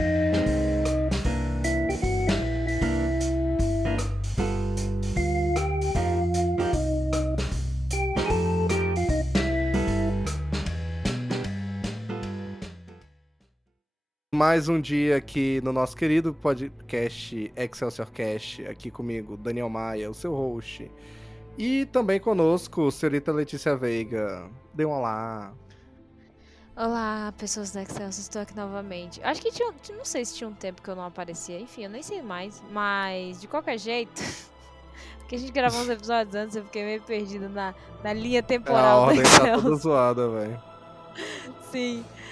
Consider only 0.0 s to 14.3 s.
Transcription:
0.00 0.42 F2 medium
0.00 1.08 D#4 medium
0.33 0.83 D#3 medium
0.33 0.83 G#3 medium
0.33 0.84 C4 medium
0.33 snare soft
0.46 1.20 C2 medium
0.46 kick soft
0.46 open hi-hat soft
0.85 cross-stick medium
0.85 closed hi-hat medium
1.11 snare medium
1.11 open hi-hat soft
1.25 1.85 C2 medium
1.25 2.34 E3 medium
1.25 2.35 A#3 medium
1.25 2.35 D4 medium
1.25 kick soft
1.25 open hi-hat soft
1.64 1.90 E4 medium
1.64 closed hi-hat medium
1.89 1.96 C2 soft
1.89 1.95 G4 medium
1.89 open hi-hat soft
2.02 2.39 G1 medium
2.02 2.29 F#4 medium
2.02 kick soft
2.02 open hi-hat soft
2.27 2.66 E4 medium
2.27 snare medium
2.27 ride medium
2.41 2.78 A#1 medium
2.67 3.95 E4 medium
2.67 open hi-hat soft
2.81 3.56 C2 medium
2.81 3.05 E3 medium
2.81 3.05 A#3 medium
2.81 3.05 D4 medium
2.81 kick soft
2.81 open hi-hat soft
3.21 closed hi-hat soft
3.59 4.34 G1 medium
3.59 kick soft
3.59 open hi-hat soft
3.85 3.97 E3 medium
3.85 3.98 A#3 medium
3.85 3.98 D4 medium
3.98 cross-stick medium
3.98 closed hi-hat soft
4.24 open hi-hat soft
4.37 5.12 G1 medium
4.37 5.48 G3 medium
4.37 5.48 B3 medium
4.37 5.48 F4 medium
4.37 5.48 A4 medium
4.37 kick soft
4.37 open hi-hat soft
4.77 closed hi-hat soft
5.03 open hi-hat soft
5.16 5.91 D2 medium
5.16 5.57 F4 medium
5.16 kick soft
5.16 open hi-hat soft
5.56 5.97 G4 loud
5.56 cross-stick medium
5.56 closed hi-hat soft
5.81 open hi-hat soft
5.95 6.56 F2 medium
5.95 6.18 F3 medium
5.95 6.19 A3 soft
5.95 6.19 D#4 medium
5.95 6.76 F4 medium
5.95 6.19 G4 medium
5.95 kick soft
5.95 open hi-hat soft
6.34 closed hi-hat soft
6.58 6.66 F2 soft
6.58 6.71 F3 medium
6.58 6.72 A3 medium
6.58 6.72 D#4 medium
6.58 6.72 G4 medium
6.58 open hi-hat soft
6.73 7.48 C2 medium
6.73 7.34 D#4 medium
6.73 kick soft
6.73 open hi-hat soft
7.13 cross-stick medium
7.13 closed hi-hat medium
7.38 snare soft
7.38 open hi-hat soft
7.51 8.12 C2 medium
7.51 kick soft
7.51 open hi-hat soft
7.91 8.16 G4 medium
7.91 closed hi-hat medium
8.15 8.22 C2 soft
8.15 8.67 F3 medium
8.15 8.67 A3 medium
8.15 8.67 D#4 medium
8.15 8.67 G4 medium
8.15 8.21 C5 medium
8.15 snare soft
8.15 open hi-hat soft
8.26 9.04 F2 medium
8.26 8.31 G#4 medium
8.30 8.67 A4 medium
8.30 kick soft
8.30 open hi-hat soft
8.69 8.93 F3 medium
8.69 8.93 A3 medium
8.69 8.93 D#4 medium
8.69 8.96 G4 medium
8.69 8.93 G4 medium
8.69 cross-stick medium
8.69 closed hi-hat medium
8.96 9.09 F4 medium
8.96 open hi-hat soft
9.09 9.83 C2 medium
9.09 9.21 D#4 medium
9.09 kick soft
9.09 open hi-hat soft
9.35 10.09 E4 medium
9.35 snare medium
9.35 ride medium
9.74 10.24 G3 medium
9.74 10.24 B3 medium
9.74 10.25 A4 medium
9.74 open hi-hat soft
9.87 10.24 G1 medium
9.87 kick soft
9.87 open hi-hat soft
10.25 10.62 D2 medium
10.25 cross-stick medium
10.25 closed hi-hat medium
10.53 snare soft
10.65 11.03 E2 medium
10.65 kick soft
10.65 ride soft
11.05 11.43 B2 medium
11.05 kick soft
11.05 snare medium
11.05 hi-hat pedal medium
11.05 ride medium
11.30 11.42 E3 medium
11.30 11.43 B3 medium
11.30 11.43 D4 medium
11.30 11.43 G4 medium
11.30 snare medium
11.30 ride soft
11.44 11.82 G2 medium
11.44 kick soft
11.44 ride medium
11.83 12.21 A2 medium
11.83 kick soft
11.83 snare medium
11.83 hi-hat pedal soft
11.83 ride medium
12.09 12.59 G3 medium
12.09 12.59 B3 medium
12.09 12.60 F4 medium
12.09 12.59 A4 medium
12.22 12.46 G2 medium
12.22 kick soft
12.22 ride soft
12.47 12.54 G2 soft
12.62 13.00 F2 medium
12.62 kick soft
12.62 snare medium
12.62 hi-hat pedal medium
12.62 ride medium
12.87 13.00 G3 soft
12.87 13.00 B3 soft
12.87 13.00 F4 medium
12.87 13.00 A4 medium
12.87 ride soft
13.01 13.39 D2 medium
13.01 kick soft
13.01 ride soft
13.40 13.78 B1 medium
13.40 kick soft
13.40 snare medium
13.40 hi-hat pedal soft
13.40 ride medium
13.66 13.79 G3 medium
13.66 13.80 B3 medium
13.66 13.80 F4 medium
13.66 13.80 A4 medium
13.66 ride soft

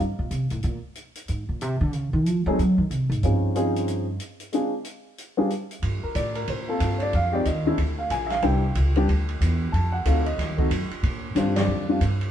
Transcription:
0.00 0.18 G2 medium
0.19 0.30 A#2 medium
0.31 0.50 C3 medium
0.31 closed hi-hat medium
0.50 0.63 A2 medium
0.50 closed hi-hat soft
0.63 0.76 A#2 medium
0.63 closed hi-hat soft
0.95 closed hi-hat soft
1.15 closed hi-hat medium
1.28 1.48 G#2 medium
1.28 closed hi-hat soft
1.49 1.62 A#2 medium
1.61 1.80 C3 medium
1.61 closed hi-hat medium
1.81 1.93 D3 loud
1.93 2.12 C#3 medium
1.93 closed hi-hat soft
2.13 2.26 D#3 loud
2.26 2.45 F3 medium
2.26 closed hi-hat soft
2.46 2.57 F#3 medium
2.46 2.58 G#3 loud
2.46 2.58 A3 medium
2.46 2.57 C4 medium
2.46 2.58 D#4 medium
2.46 2.58 G#4 medium
2.59 2.77 F#3 medium
2.59 closed hi-hat soft
2.78 2.90 D#3 medium
2.91 3.09 C3 medium
2.91 closed hi-hat soft
3.10 3.22 G#2 medium
3.10 closed hi-hat soft
3.23 4.16 G2 medium
3.23 3.54 F3 medium
3.23 3.54 C4 medium
3.23 3.54 C#4 medium
3.23 3.55 D#4 medium
3.23 3.55 G#4 medium
3.23 closed hi-hat soft
3.55 4.04 F3 medium
3.55 4.04 C4 medium
3.55 4.04 C#4 medium
3.55 4.05 D#4 medium
3.55 4.05 G#4 medium
3.55 closed hi-hat soft
3.76 closed hi-hat soft
3.88 closed hi-hat soft
4.20 closed hi-hat medium
4.40 closed hi-hat soft
4.53 4.71 G#3 medium
4.53 4.71 C4 medium
4.53 4.72 D4 medium
4.53 4.72 F4 medium
4.53 4.72 G#4 medium
4.53 closed hi-hat soft
4.84 closed hi-hat soft
5.18 closed hi-hat soft
5.37 5.49 G3 medium
5.37 5.49 B3 medium
5.37 5.49 D4 medium
5.37 5.49 F4 medium
5.37 5.49 G#4 medium
5.50 closed hi-hat medium
5.71 closed hi-hat soft
5.82 6.01 G2 medium
5.82 kick soft
5.82 ride medium
6.03 6.15 A#4 medium
6.03 muted upright bass stroke soft
6.15 6.47 A2 medium
6.15 6.35 D5 medium
6.15 kick soft
6.15 hi-hat pedal medium
6.15 ride medium
6.35 6.47 A#4 medium
6.35 ride soft
6.47 6.79 A#2 medium
6.47 6.79 C5 medium
6.47 kick soft
6.47 ride medium
6.68 7.10 A#3 medium
6.68 7.11 C4 medium
6.68 7.11 F4 medium
6.68 7.11 A4 medium
6.80 7.12 G2 medium
6.80 kick soft
6.80 hi-hat pedal medium
6.80 ride medium
6.98 7.00 C#5 medium
6.98 ride soft
7.02 7.13 D5 medium
7.13 7.45 F2 medium
7.13 7.33 F5 medium
7.13 kick soft
7.13 ride soft
7.32 7.43 G#3 medium
7.32 7.44 C4 medium
7.32 7.44 D#4 medium
7.32 7.44 G4 medium
7.32 7.46 D5 medium
7.45 7.77 D#2 medium
7.45 7.76 D#5 medium
7.45 kick soft
7.45 hi-hat pedal medium
7.45 ride medium
7.66 7.77 G#3 medium
7.66 7.77 C4 medium
7.66 7.77 D4 medium
7.66 7.77 E4 medium
7.77 8.09 D2 medium
7.77 kick soft
7.77 ride medium
7.99 8.10 F5 medium
8.10 8.42 A#1 medium
8.10 8.30 G#5 medium
8.10 kick soft
8.10 hi-hat pedal medium
8.10 ride medium
8.26 8.28 E5 medium
8.26 8.42 F5 medium
8.26 snare soft
8.26 ride soft
8.42 8.74 C2 medium
8.42 8.61 G3 medium
8.42 8.61 B3 medium
8.42 8.61 D4 medium
8.42 8.62 E4 medium
8.42 8.73 G5 medium
8.42 kick soft
8.42 ride medium
8.75 9.07 C#2 medium
8.75 kick soft
8.75 hi-hat pedal soft
8.75 ride medium
8.96 9.07 G3 medium
8.96 9.07 B3 medium
8.96 9.07 D4 medium
8.96 9.07 G4 medium
8.96 ride soft
9.08 9.39 D2 medium
9.08 kick soft
9.08 ride medium
9.29 ride soft
9.41 9.72 E2 medium
9.41 kick soft
9.41 hi-hat pedal medium
9.41 ride medium
9.72 10.04 F2 medium
9.72 9.92 A5 medium
9.72 kick soft
9.72 ride soft
9.92 10.04 F#5 medium
10.05 10.37 D2 medium
10.05 10.23 A3 medium
10.05 10.24 C4 medium
10.05 10.24 D#4 medium
10.05 10.24 F#4 medium
10.05 10.26 F5 medium
10.05 kick soft
10.05 hi-hat pedal medium
10.05 ride medium
10.26 10.99 D#5 medium
10.26 ride soft
10.38 10.69 D#2 medium
10.38 kick soft
10.38 snare soft
10.38 ride medium
10.58 10.69 A3 medium
10.58 10.69 C4 medium
10.58 10.69 D#4 medium
10.58 10.69 F#4 medium
10.58 kick soft
10.70 10.89 F#2 medium
10.70 kick soft
10.70 hi-hat pedal medium
10.70 ride medium
10.90 muted upright bass stroke soft
10.90 ride soft
11.03 11.34 A#2 medium
11.03 kick soft
11.03 ride medium
11.35 11.67 G2 medium
11.35 11.84 G3 medium
11.35 11.84 C4 medium
11.35 11.84 D4 medium
11.35 11.84 F4 medium
11.35 11.56 C5 medium
11.35 kick soft
11.35 snare soft
11.35 hi-hat pedal medium
11.35 ride medium
11.56 11.86 D5 medium
11.56 snare medium
11.56 ride medium
11.68 11.99 F2 medium
11.89 11.99 G3 medium
11.89 11.99 C4 medium
11.89 11.99 D4 medium
11.89 12.00 F4 medium
12.00 12.30 G2 medium
12.00 kick soft
12.00 hi-hat pedal medium
12.00 ride medium
12.21 ride soft

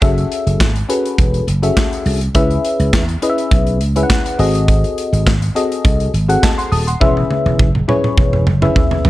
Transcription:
0.02 0.24 F#1 loud
0.02 0.70 C#4 medium
0.02 0.70 F#4 medium
0.02 0.70 G#4 medium
0.02 0.71 A4 medium
0.02 0.71 E5 medium
0.02 kick loud
0.02 closed hi-hat medium
0.18 closed hi-hat soft
0.32 closed hi-hat medium
0.47 0.57 F#1 medium
0.47 closed hi-hat soft
0.60 0.82 G#1 medium
0.60 kick loud
0.60 snare loud
0.60 clap medium
0.76 closed hi-hat medium
0.89 1.46 C#4 medium
0.89 1.46 F#4 medium
0.89 1.46 G#4 medium
0.89 1.46 A4 medium
0.89 1.46 B4 medium
0.89 closed hi-hat loud
1.06 closed hi-hat medium
1.18 1.40 E1 loud
1.18 kick loud
1.18 closed hi-hat medium
1.34 closed hi-hat medium
1.47 1.69 F#1 loud
1.47 closed hi-hat medium
1.62 2.19 C#4 medium
1.62 2.19 F#4 medium
1.62 2.19 G#4 medium
1.62 2.20 A4 medium
1.62 2.20 E5 medium
1.62 closed hi-hat medium
1.77 kick loud
1.77 snare loud
1.77 clap medium
1.93 closed hi-hat medium
2.06 2.28 C2 loud
2.06 open hi-hat medium
2.21 closed hi-hat medium
2.35 2.57 C#2 loud
2.35 3.03 C#4 loud
2.35 3.03 E4 medium
2.35 3.04 G#4 medium
2.35 3.04 B4 medium
2.35 3.04 E5 loud
2.35 kick loud
2.35 closed hi-hat medium
2.50 closed hi-hat soft
2.65 closed hi-hat medium
2.80 2.90 C#2 loud
2.80 closed hi-hat medium
2.93 3.15 E2 loud
2.93 kick loud
2.93 snare loud
2.93 clap loud
3.09 closed hi-hat medium
3.22 3.79 C#4 medium
3.22 3.79 E4 medium
3.22 3.79 G#4 medium
3.22 3.79 B4 medium
3.22 3.30 D#5 medium
3.22 closed hi-hat loud
3.29 3.83 E5 loud
3.38 closed hi-hat medium
3.51 3.81 B1 medium
3.51 kick loud
3.51 closed hi-hat medium
3.67 closed hi-hat medium
3.81 4.03 C#2 medium
3.81 closed hi-hat medium
3.96 4.39 C#4 medium
3.96 4.39 E4 medium
3.96 4.38 G#4 medium
3.96 4.39 B4 medium
3.96 4.02 E5 medium
3.96 closed hi-hat medium
4.03 4.42 F#5 medium
4.10 kick loud
4.10 snare loud
4.10 clap loud
4.26 closed hi-hat medium
4.39 4.83 G#1 loud
4.39 5.32 C4 loud
4.39 5.32 F#4 medium
4.39 5.32 G#4 medium
4.39 5.33 A4 medium
4.39 5.33 D#5 loud
4.39 open hi-hat medium
4.55 closed hi-hat medium
4.68 kick loud
4.68 closed hi-hat medium
4.84 closed hi-hat soft
4.98 closed hi-hat medium
5.13 5.23 G#1 medium
5.13 closed hi-hat medium
5.27 5.48 G#1 medium
5.27 kick loud
5.27 snare loud
5.27 clap medium
5.42 closed hi-hat medium
5.55 6.12 C4 medium
5.55 6.12 F#4 medium
5.55 6.12 G#4 medium
5.55 6.12 A4 medium
5.55 6.12 D#5 loud
5.55 closed hi-hat loud
5.72 closed hi-hat medium
5.85 6.07 C2 loud
5.85 kick loud
5.85 closed hi-hat medium
6.00 closed hi-hat medium
6.14 6.36 G#1 loud
6.14 closed hi-hat medium
6.28 6.85 C4 medium
6.28 6.85 F#4 medium
6.28 6.85 G#4 medium
6.28 6.86 A4 medium
6.28 6.43 F#5 loud
6.28 closed hi-hat medium
6.43 6.58 D#5 medium
6.43 6.57 A5 medium
6.43 kick loud
6.43 snare loud
6.43 clap loud
6.58 6.71 F#5 medium
6.58 6.71 C6 medium
6.58 closed hi-hat medium
6.72 6.94 D#1 medium
6.72 6.87 A5 medium
6.72 6.86 D#6 medium
6.72 open hi-hat medium
6.87 7.15 F#5 medium
6.87 7.15 C6 medium
6.87 closed hi-hat medium
7.00 7.23 E1 loud
7.00 7.69 C#4 loud
7.00 7.69 E4 medium
7.00 7.69 G#4 medium
7.00 7.70 B4 medium
7.00 7.70 E5 loud
7.00 kick loud
7.00 high tom medium
7.17 high tom medium
7.31 high tom medium
7.46 7.60 E1 medium
7.46 high tom medium
7.59 7.81 F#1 loud
7.59 kick loud
7.59 mid tom medium
7.75 mid tom medium
7.88 8.45 C#4 medium
7.88 8.45 E4 medium
7.88 8.45 G#4 medium
7.88 8.45 B4 medium
7.88 8.45 C#5 loud
7.88 mid tom medium
8.04 mid tom medium
8.17 8.47 E1 loud
8.17 kick loud
8.17 mid tom loud
8.33 mid tom medium
8.47 8.69 F#1 medium
8.47 mid tom loud
8.62 9.09 C#4 medium
8.62 9.09 E4 medium
8.62 9.09 G#4 medium
8.62 9.09 B4 medium
8.62 9.09 E5 loud
8.62 mid tom loud
8.76 kick loud
8.76 floor tom loud
8.91 floor tom medium
9.05 9.09 F1 medium
9.05 floor tom loud

